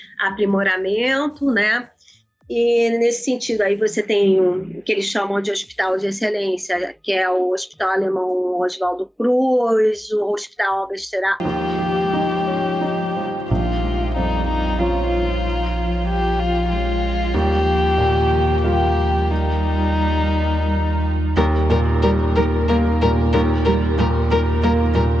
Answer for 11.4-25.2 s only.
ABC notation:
X:1
M:3/4
L:1/16
Q:1/4=92
K:Ebmix
V:1 name="Violin"
G8- G2 z2 | F4 E2 E2 F4- | F4 G2 F2 F4 | G8 G4 |
E8- E2 z2 | B2 B2 B2 B2 B2 B2 | B2 B2 B2 B2 B2 B2 |]
V:2 name="Ambient pad"
[G,Fe]12 | [F,Fd]12- | [F,Fd]12 | [G,FB]12- |
[G,FB]12 | [B,GB]12- | [B,GB]12 |]
V:3 name="Marimba"
z12 | z12 | z12 | z12 |
z12 | E G B E z B E B z E z2 | E G B E z B E B z E z2 |]
V:4 name="Cello" clef=bass
F,8- F,2 z2 | F,2 A,2 G,4 F,4- | F,8 A,4 | G,2 F,2 E,4 E,2 F,2 |
G,8- G,2 z2 | G,2 G,2 G,2 G,2 G,2 G,2 | G,2 G,2 G,2 G,2 G,2 G,2 |]
V:5 name="Upright piano" clef=bass
E,,2 G2 E2 D2 E2 F,2 | B,,,4 F,,4 [F,DF]4- | [F,DF]12 | E,,4 B,,4 [G,B,F]4- |
[G,B,F]12 | E,,2 B,,2 G,2 B2 B,2 B,,2 | E,,2 G,2 B,,2 B2 B,2 B,,2 |]
V:6 name="Sub bass" clef=bass
z12 | B,,,12- | B,,,12 | E,,12- |
E,,12 | E,,12- | E,,12 |]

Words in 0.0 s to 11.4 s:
aprimoramento, né? E nesse sentido, aí você tem o que eles chamam de hospital de excelência, que é o Hospital Alemão Oswaldo Cruz, o Hospital Albert